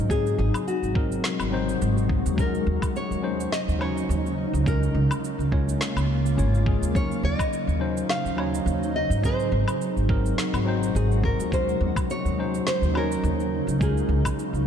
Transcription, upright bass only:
0.00 0.31 G#2 medium
0.38 0.48 G#1 loud
0.83 1.17 G#1 medium
1.40 1.74 G#1 medium
1.82 2.17 G#1 medium
2.26 2.60 D#2 medium
2.67 2.77 D#2 loud
3.11 3.45 D#2 medium
3.68 4.02 D#2 medium
4.09 4.45 D#2 medium
4.53 4.88 C#2 medium
4.94 5.05 C#2 medium
5.39 5.73 C#2 medium
5.96 6.39 C#2 medium
6.38 6.73 G#1 medium
6.82 7.16 D#2 medium
7.23 7.34 D#2 medium
7.67 8.02 D#2 medium
8.25 8.59 D#2 medium
8.66 9.02 D#2 medium
9.10 9.45 G#2 medium
9.52 9.62 G#1 loud
9.97 10.31 G#1 medium
10.53 10.88 G#1 medium
10.95 11.30 G#1 medium
11.39 11.73 D#2 medium
11.81 11.91 D#2 loud
12.25 12.59 D#2 medium
12.82 13.16 D#2 medium
13.23 13.59 D#2 medium
13.67 14.02 C#2 medium
14.09 14.19 C#2 medium
14.53 14.66 C#2 medium

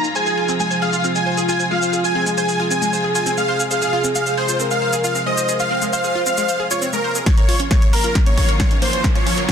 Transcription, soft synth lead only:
0.15 0.95 G#4 loud
1.04 1.62 F4 loud
1.71 2.13 F4 medium
2.15 3.62 G#4 loud
3.71 4.51 G#4 loud
4.60 5.17 A#4 loud
5.26 5.69 C5 loud
5.71 7.17 C5 loud

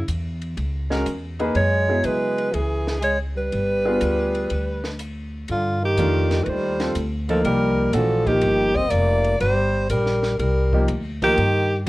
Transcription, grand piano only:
0.90 1.04 G#3 medium
0.90 1.04 C#4 medium
0.90 1.05 F#4 medium
0.90 1.05 A#4 medium
1.39 1.53 A#3 medium
1.39 1.54 D#4 medium
1.39 1.54 G#4 medium
1.39 1.54 B4 medium
1.88 2.50 F#3 medium
1.88 2.50 B3 medium
1.88 2.51 E4 medium
1.88 2.51 G#4 medium
3.85 4.47 B3 medium
3.85 4.47 D4 medium
3.85 4.48 F4 medium
3.85 4.47 G#4 medium
5.98 6.74 D#3 medium
5.98 6.74 A3 medium
5.98 6.74 D4 medium
5.98 6.74 F4 medium
6.80 6.94 G3 medium
6.80 6.94 C4 medium
6.80 6.94 F4 medium
6.80 6.94 A4 medium
7.29 7.42 F3 medium
7.29 7.43 A#3 medium
7.29 7.43 D#4 medium
7.29 7.91 A#4 medium
7.43 7.92 F3 medium
7.43 7.92 A#3 medium
7.43 7.92 D#4 medium
7.43 7.92 G4 medium
7.93 8.24 E3 medium
7.93 8.24 A3 medium
7.93 8.24 D4 medium
7.93 8.24 F#4 medium
8.26 8.69 F3 medium
8.26 8.69 A#3 medium
8.26 8.70 D#4 medium
8.26 8.70 G4 medium
10.73 10.87 F3 medium
10.73 10.87 A#3 medium
10.73 10.87 D#4 medium
10.73 10.87 G4 medium
11.22 11.36 F3 medium
11.22 11.36 A#3 medium
11.22 11.36 D#4 medium
11.22 11.36 A#4 medium

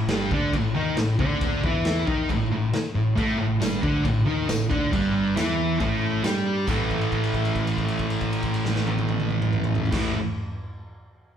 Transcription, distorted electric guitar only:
0.09 0.31 G2 loud
0.09 0.31 G3 loud
0.32 0.53 D3 medium
0.32 0.54 D4 loud
0.54 0.71 A2 medium
0.75 0.96 D#3 medium
0.75 0.97 D#4 medium
0.97 1.15 A2 medium
1.19 1.62 D3 loud
1.19 1.63 D4 loud
1.64 2.06 E3 medium
1.64 2.07 E4 loud
2.07 2.28 D#3 medium
2.07 2.29 D#4 loud
2.30 2.47 A2 medium
2.51 2.69 A2 medium
2.73 muted distorted electric guitar stroke medium
2.95 3.12 A2 medium
3.16 3.37 A2 medium
3.16 3.38 A3 loud
3.39 3.56 A2 medium
3.60 3.82 G2 loud
3.60 3.82 G3 loud
3.83 4.04 D3 medium
3.83 4.04 D4 loud
4.05 4.22 A2 medium
4.27 4.48 D#3 medium
4.27 4.48 D#4 loud
4.48 4.66 A2 medium
4.70 4.91 D3 loud
4.70 4.92 D4 medium
4.92 5.35 G2 medium
4.92 5.36 G3 loud
5.35 5.79 E3 loud
5.35 5.79 E4 loud
5.80 6.23 A2 medium
5.80 6.23 A3 loud
6.23 6.67 G3 medium
6.23 6.67 G4 loud
6.67 9.91 A2 medium
6.67 9.93 E3 medium
6.67 9.95 A3 loud
9.91 10.11 A2 medium
9.91 10.13 E3 loud
9.95 10.14 A3 loud

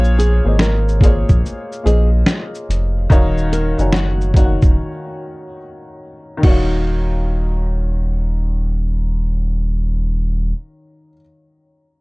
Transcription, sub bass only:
0.00 0.41 A#1 loud
0.45 1.24 G#1 medium
1.30 1.43 A#1 medium
1.85 2.23 A#1 loud
2.69 3.07 F1 medium
3.10 3.74 D#1 loud
3.78 4.58 F#1 medium
4.63 4.76 D#1 medium
6.43 10.53 D#1 loud

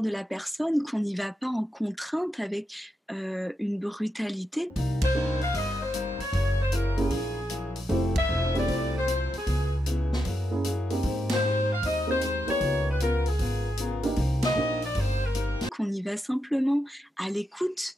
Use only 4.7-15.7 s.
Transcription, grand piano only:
5.15 5.38 A#3 soft
5.15 5.39 D4 soft
5.15 5.39 D#4 soft
5.15 5.39 G4 medium
6.97 7.10 A#3 medium
6.97 7.10 C#4 medium
6.97 7.10 E4 medium
6.97 7.10 G#4 medium
7.89 8.13 A3 medium
7.89 8.13 C4 soft
7.89 8.14 E4 medium
7.89 8.14 G4 medium
8.54 9.04 A3 medium
8.54 9.05 C4 soft
8.54 9.05 E4 medium
8.54 9.05 G4 medium
10.51 10.63 A#3 soft
10.51 10.63 C#4 soft
10.51 10.63 E4 soft
10.51 10.64 G#4 medium
10.90 11.40 A#3 soft
10.90 11.40 C4 soft
10.90 11.41 D#4 soft
10.90 11.41 G4 medium
12.07 12.20 A#3 medium
12.07 12.20 C4 soft
12.07 12.20 D#4 soft
12.07 12.20 G4 medium
12.47 12.97 A#3 soft
12.47 12.97 B3 soft
12.47 12.98 D#4 soft
12.47 12.98 G4 medium
14.03 14.16 A#3 medium
14.03 14.16 D4 medium
14.03 14.16 D#4 medium
14.03 14.17 G4 medium
14.56 14.80 A#3 medium
14.56 14.80 D4 soft
14.56 14.81 D#4 soft
14.56 14.81 G4 medium

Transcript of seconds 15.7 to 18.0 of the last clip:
qu'on y va simplement à l'écoute